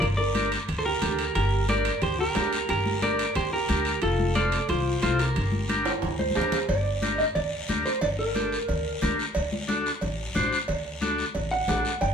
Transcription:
0.00 upright bass G1, clean electric guitar A#4 D5, low conga, high timbale, long guiro
0.17 clean electric guitar A#4 D5
0.35 transistor combo organ D4 G4 A#4, high conga, high timbale, short guiro
0.52 high timbale, short guiro
0.68 upright bass D2, low conga, high timbale, long guiro
0.78 clean electric guitar A4 C5
0.85 clean electric guitar G4 A#4
1.02 upright bass D2, transistor combo organ D4 G4 A4, high conga, low conga, high timbale, short guiro
1.19 high timbale, short guiro
1.35 upright bass G1, clean electric guitar G4 A#4, high timbale, long guiro
1.69 transistor combo organ D4 G4 A#4, clean electric guitar A#4 D5, high conga, high timbale, short guiro
1.85 high timbale, short guiro
2.02 upright bass D2, clean electric guitar G4 C5, low conga, high timbale, long guiro
2.19 clean electric guitar G4 A#4
2.35 upright bass D2, transistor combo organ D4 G4 A#4, high conga, high timbale, low timbale, short guiro
2.52 high timbale, short guiro
2.69 upright bass G1, clean electric guitar G4 A#4, low conga, high timbale, long guiro
2.86 high conga
3.02 transistor combo organ D4 G4 A#4, clean electric guitar A#4 D5, high conga, high timbale, short guiro
3.19 high timbale, short guiro
3.35 upright bass D2, clean electric guitar G4 C5, low conga, high timbale, long guiro
3.53 clean electric guitar G4 A#4
3.69 upright bass D2, transistor combo organ D4 G4 A#4, high conga, high timbale, short guiro
3.85 high timbale, short guiro
4.02 upright bass F1, clean electric guitar F4 A4, high timbale, long guiro
4.19 high conga
4.35 transistor combo organ C4 F4 A4, clean electric guitar A4 D5, high conga, high timbale, short guiro
4.52 high timbale, short guiro
4.69 upright bass C2, clean electric guitar F4 C5, low conga, high timbale, long guiro
5.02 upright bass C2, transistor combo organ C4 F4 A4, clean electric guitar F4 C5, high conga, high timbale, short guiro
5.19 clean electric guitar G4 A#4, high timbale, short guiro
5.36 upright bass G1, low conga, high timbale, long guiro
5.52 high conga
5.69 transistor combo organ D4 G4 A#4, high conga, high timbale, short guiro
5.86 high timbale, short guiro
6.02 upright bass D2, low conga, high timbale, long guiro
6.19 clean electric guitar C5, high conga
6.31 high conga
6.35 upright bass D2, transistor combo organ D4 G4 A#4, low timbale, short guiro
6.41 low conga
6.52 low conga, low timbale, short guiro
6.69 upright bass G1, clean electric guitar D5, cowbell, long guiro
7.02 transistor combo organ D4 G4 A#4, cowbell, high conga, short guiro
7.18 clean electric guitar D#5, short guiro
7.35 upright bass D2, clean electric guitar D5, cowbell, low conga, long guiro
7.68 upright bass D2, transistor combo organ D4 G4 A#4, cowbell, high conga, short guiro
7.86 clean electric guitar C5, short guiro
8.01 upright bass G1, clean electric guitar D5, cowbell, low conga, long guiro
8.19 clean electric guitar A#4
8.35 transistor combo organ D4 G4 A4, cowbell, high conga, short guiro
8.52 short guiro
8.69 upright bass D2, cowbell, low conga, long guiro
9.02 upright bass D2, transistor combo organ D4 G4 A#4, cowbell, high conga, low conga, short guiro
9.19 short guiro
9.35 upright bass D2, cowbell, long guiro
9.52 high conga
9.68 transistor combo organ D4 F#4 A4, cowbell, high conga, short guiro
9.86 short guiro
10.01 upright bass A1, cowbell, low conga, long guiro
10.35 upright bass A1, transistor combo organ D4 F#4 C5, cowbell, high conga, short guiro
10.53 short guiro
10.68 upright bass D2, cowbell, low conga, long guiro
11.01 transistor combo organ D4 F#4 A4, cowbell, high conga, short guiro
11.18 short guiro
11.35 upright bass A1, cowbell, low conga, long guiro
11.51 clean electric guitar F#5
11.68 upright bass A1, transistor combo organ D4 F#4 A4, cowbell, high conga, low conga, low timbale, short guiro
11.85 short guiro
12.01 upright bass G1, clean electric guitar G5, cowbell, long guiro

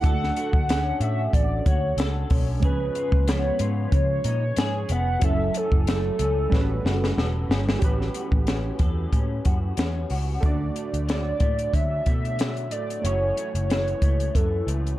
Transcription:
Already playing: clean electric guitar E4 G4, soft synth lead F#5
0.01 picked electric bass D2, synth keys A3 D4 F#4, kick, closed hi-hat
0.05 clean electric guitar A4, synth keys A4
0.23 snare
0.36 clean electric guitar F#4, closed hi-hat
0.53 picked electric bass D2, kick
0.69 clean electric guitar C#4, snare, closed hi-hat
1.00 picked electric bass A2, clean electric guitar F#4, soft synth lead E5, closed hi-hat
1.33 picked electric bass A1, soft synth lead D5, kick, closed hi-hat
1.66 picked electric bass D2, clean electric guitar F#4, soft synth lead C#5, kick, closed hi-hat
1.97 picked electric bass C#2, clean electric guitar A4, snare, closed hi-hat
2.30 picked electric bass B1, clean electric guitar C#4, kick, open hi-hat
2.60 picked electric bass C#2, clean electric guitar C#3, synth keys F3 G#3 C#4, soft synth lead B4, kick, closed hi-hat
2.64 clean electric guitar G#4, synth keys B4
2.95 clean electric guitar F4, closed hi-hat
3.12 picked electric bass C#2, kick
3.28 clean electric guitar B3, soft synth lead C#5, snare, closed hi-hat
3.59 picked electric bass G#2, clean electric guitar F4, closed hi-hat
3.92 picked electric bass C#3, soft synth lead C#5, kick, closed hi-hat
4.24 picked electric bass A#2, clean electric guitar D#4, closed hi-hat
4.56 picked electric bass G#2, clean electric guitar G#4, snare, closed hi-hat
4.89 picked electric bass F1, clean electric guitar B3, soft synth lead F#5, closed hi-hat
5.19 picked electric bass F#1, clean electric guitar F#2, synth keys F#3 C#4 E4, kick, closed hi-hat
5.24 clean electric guitar A4, synth keys A4, soft synth lead E5
5.54 clean electric guitar C#4, soft synth lead A4, closed hi-hat
5.71 picked electric bass F#1, kick
5.87 clean electric guitar A3, snare, closed hi-hat
6.19 picked electric bass C#2, clean electric guitar C#4, closed hi-hat
6.49 picked electric bass A1, clean electric guitar A2, synth keys G3 C#4 F#4, kick, snare
6.55 synth keys B4
6.85 picked electric bass F#1, clean electric guitar F#4, snare
7.04 snare
7.17 picked electric bass E1, clean electric guitar A4, snare
7.50 picked electric bass G1, clean electric guitar C#4, snare
7.69 snare
7.79 picked electric bass A1, synth keys C#4 F#4 G4, kick, closed hi-hat
7.83 clean electric guitar A2 A4, synth keys B4
8.01 snare
8.14 clean electric guitar F#4, closed hi-hat
8.32 picked electric bass A1, kick
8.47 clean electric guitar C#4, snare, closed hi-hat
8.79 picked electric bass E2, clean electric guitar A4, kick, closed hi-hat
9.12 picked electric bass A2, clean electric guitar C#4, kick, closed hi-hat
9.45 picked electric bass F#2, clean electric guitar F#4, kick, closed hi-hat
9.77 picked electric bass E2, clean electric guitar C#4, snare, closed hi-hat
10.10 picked electric bass C#2, clean electric guitar F#4, open hi-hat
10.41 picked electric bass D2, synth keys A3 D4 F#4, kick, closed hi-hat
10.46 synth keys D5
10.75 clean electric guitar A3, closed hi-hat
10.94 picked electric bass D2, closed hi-hat
11.08 clean electric guitar F#3, soft synth lead D5, snare, closed hi-hat
11.40 picked electric bass A2, clean electric guitar A3, kick, closed hi-hat
11.59 closed hi-hat
11.74 picked electric bass D3, clean electric guitar F#3, soft synth lead E5, kick, closed hi-hat
12.06 picked electric bass B2, clean electric guitar A3, kick, closed hi-hat
12.25 closed hi-hat
12.39 clean electric guitar F#3, snare, closed hi-hat
12.57 closed hi-hat
12.71 picked electric bass A2, clean electric guitar A3, soft synth lead D5, closed hi-hat
12.90 closed hi-hat
13.02 picked electric bass F#1, clean electric guitar F#2 C#4, synth keys A3 E4 F#4, soft synth lead C#5, closed hi-hat
13.06 synth keys C#5
13.37 clean electric guitar A3, closed hi-hat
13.55 picked electric bass F#1, closed hi-hat
13.69 clean electric guitar E3, soft synth lead C#5, snare, closed hi-hat
13.88 closed hi-hat
14.02 picked electric bass C#2, clean electric guitar A3, kick, closed hi-hat
14.20 closed hi-hat
14.35 picked electric bass F#2, clean electric guitar E3, soft synth lead A4, kick, closed hi-hat
14.67 picked electric bass C#2, clean electric guitar A3, closed hi-hat
14.87 closed hi-hat

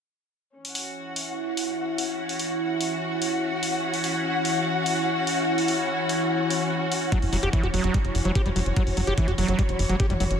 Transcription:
0.55 ambient pad E3 E4, string section C#4
0.65 open hi-hat
0.69 string section F#5
0.75 open hi-hat
0.79 string section F#4
1.16 open hi-hat
1.57 open hi-hat
1.98 open hi-hat
2.29 open hi-hat
2.39 open hi-hat
2.81 open hi-hat
3.22 open hi-hat
3.63 open hi-hat
3.94 open hi-hat
4.04 open hi-hat
4.45 open hi-hat
4.86 open hi-hat
5.27 open hi-hat
5.58 open hi-hat
5.68 open hi-hat
6.09 open hi-hat
6.50 open hi-hat
6.92 open hi-hat
7.12 acid bass F#3, ambient pad F#4, kick, closed hi-hat
7.22 analog synth bass F#1, open hi-hat
7.27 string section C#5
7.33 analog synth bass F#1, acid bass F#3, open hi-hat
7.43 analog synth bass F#1, acid bass G4, closed hi-hat
7.53 acid bass E3, kick, closed hi-hat
7.63 analog synth bass F#1, acid bass F#4, closed hi-hat
7.74 analog synth bass F#1, acid bass F#3, open hi-hat
7.84 analog synth bass F#1, acid bass F#3, closed hi-hat
7.94 acid bass G3, kick, closed hi-hat
8.05 analog synth bass F#1, closed hi-hat
8.15 analog synth bass F#1, open hi-hat
8.25 analog synth bass F#1, acid bass F#3, closed hi-hat
8.35 acid bass G4, kick, closed hi-hat
8.46 analog synth bass F#1, acid bass G3, closed hi-hat
8.56 analog synth bass F#1, acid bass F#3, open hi-hat
8.66 analog synth bass F#1, closed hi-hat
8.76 acid bass F#3, kick, closed hi-hat
8.87 analog synth bass F#1, open hi-hat
8.97 analog synth bass F#1, acid bass F#3, open hi-hat
9.07 analog synth bass F#1, acid bass G4, closed hi-hat
9.18 acid bass E3, kick, closed hi-hat
9.28 analog synth bass F#1, acid bass F#4, closed hi-hat
9.38 analog synth bass F#1, acid bass F#3, open hi-hat
9.48 analog synth bass F#1, acid bass F#3, closed hi-hat
9.59 acid bass G3, kick, closed hi-hat
9.69 analog synth bass F#1, closed hi-hat
9.79 analog synth bass F#1, open hi-hat
9.89 analog synth bass F#1, acid bass F#3, closed hi-hat
10.00 acid bass G4, kick, closed hi-hat
10.10 analog synth bass F#1, acid bass G3, closed hi-hat
10.20 analog synth bass F#1, acid bass F#3, open hi-hat
10.31 analog synth bass F#1, closed hi-hat

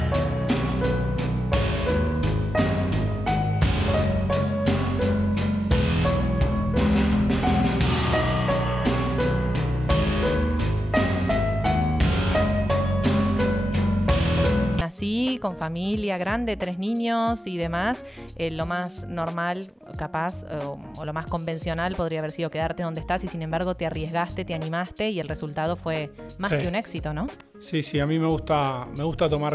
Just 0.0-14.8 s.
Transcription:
Already playing: picked electric bass B1, overdriven electric guitar B2 D#3
0.12 picked electric bass B1, overdriven electric guitar B2 D#3, upright piano C#5, closed hi-hat
0.48 picked electric bass B1, overdriven electric guitar B2 D#3, snare, closed hi-hat
0.81 picked electric bass B1, overdriven electric guitar B2 D#3, upright piano B4, closed hi-hat
1.18 picked electric bass B1, overdriven electric guitar B2 D#3, closed hi-hat
1.52 picked electric bass G#1, overdriven electric guitar G#2 D#3 G#3, upright piano C#5, kick, closed hi-hat
1.86 picked electric bass D#2, overdriven electric guitar G#2 D#3, upright piano B4, closed hi-hat
2.23 picked electric bass G#1, overdriven electric guitar G#2 D#3, closed hi-hat
2.55 picked electric bass F#2, overdriven electric guitar G#2, upright piano D#5, closed hi-hat
2.59 overdriven electric guitar D#3, snare
2.92 picked electric bass G#1, overdriven electric guitar G#2 D#3, closed hi-hat
3.26 picked electric bass G#1, overdriven electric guitar G#2 D#3, upright piano F#5, closed hi-hat
3.62 picked electric bass F#1, overdriven electric guitar F#3 G#3 C#4, kick, closed hi-hat
3.88 upright piano C#5
3.94 picked electric bass F#1, overdriven electric guitar F#3 G#3, upright piano D#5, closed hi-hat
4.30 picked electric bass F#1, overdriven electric guitar F#3 G#3, upright piano C#5, closed hi-hat
4.66 picked electric bass F#1, overdriven electric guitar F#3 G#3, snare, closed hi-hat
4.99 picked electric bass F#1, overdriven electric guitar F#3 G#3, upright piano B4, closed hi-hat
5.37 picked electric bass F#1, overdriven electric guitar F#3 G#3, closed hi-hat
5.71 picked electric bass E1, overdriven electric guitar E3 G#3 B3, upright piano B4, kick, closed hi-hat
6.05 picked electric bass B1, overdriven electric guitar E3 G#3, upright piano C#5, closed hi-hat
6.41 picked electric bass E1, overdriven electric guitar E3 G#3, kick, closed hi-hat
6.74 picked electric bass C#2, overdriven electric guitar E3 G#3, upright piano B4, snare
6.95 snare
7.11 picked electric bass E1, overdriven electric guitar E3 G#3
7.30 snare
7.43 picked electric bass B1, overdriven electric guitar E3 G#3, upright piano F#5, snare
7.64 snare
7.80 picked electric bass B1, overdriven electric guitar B2 D#3 F#3, kick, crash
8.13 picked electric bass B1, overdriven electric guitar B2 D#3, upright piano D#5, closed hi-hat
8.48 picked electric bass B1, overdriven electric guitar B2 D#3, upright piano C#5, closed hi-hat
8.85 picked electric bass B1, overdriven electric guitar B2 D#3, snare, closed hi-hat
9.18 picked electric bass B1, overdriven electric guitar B2 D#3, upright piano B4, closed hi-hat
9.55 picked electric bass B1, overdriven electric guitar B2 D#3, closed hi-hat
9.89 picked electric bass G#1, overdriven electric guitar G#2 D#3 G#3, upright piano C#5, kick, closed hi-hat
10.23 picked electric bass D#2, overdriven electric guitar G#2 D#3, upright piano B4, closed hi-hat
10.59 picked electric bass G#1, overdriven electric guitar G#2 D#3, closed hi-hat
10.94 picked electric bass F#2, overdriven electric guitar G#2 D#3, upright piano D#5, snare, closed hi-hat
11.29 picked electric bass G#1, overdriven electric guitar G#2 D#3, upright piano E5, closed hi-hat
11.64 picked electric bass D#2, overdriven electric guitar G#2 D#3, upright piano F#5, closed hi-hat
12.00 picked electric bass F#1, overdriven electric guitar F#3 G#3 C#4, kick, closed hi-hat
12.34 picked electric bass F#1, overdriven electric guitar F#3 G#3, upright piano D#5, closed hi-hat
12.69 picked electric bass F#1, overdriven electric guitar F#3 G#3, upright piano C#5, closed hi-hat
13.04 picked electric bass F#1, overdriven electric guitar F#3 G#3, snare, closed hi-hat
13.38 picked electric bass F#1, overdriven electric guitar F#3 G#3, upright piano B4, closed hi-hat
13.73 picked electric bass F#1, overdriven electric guitar F#3 G#3, closed hi-hat
14.08 picked electric bass E1, overdriven electric guitar E3 G#3 B3, upright piano C#5, kick, closed hi-hat
14.37 upright piano C#5
14.43 picked electric bass B1, overdriven electric guitar E3 G#3, upright piano B4, closed hi-hat

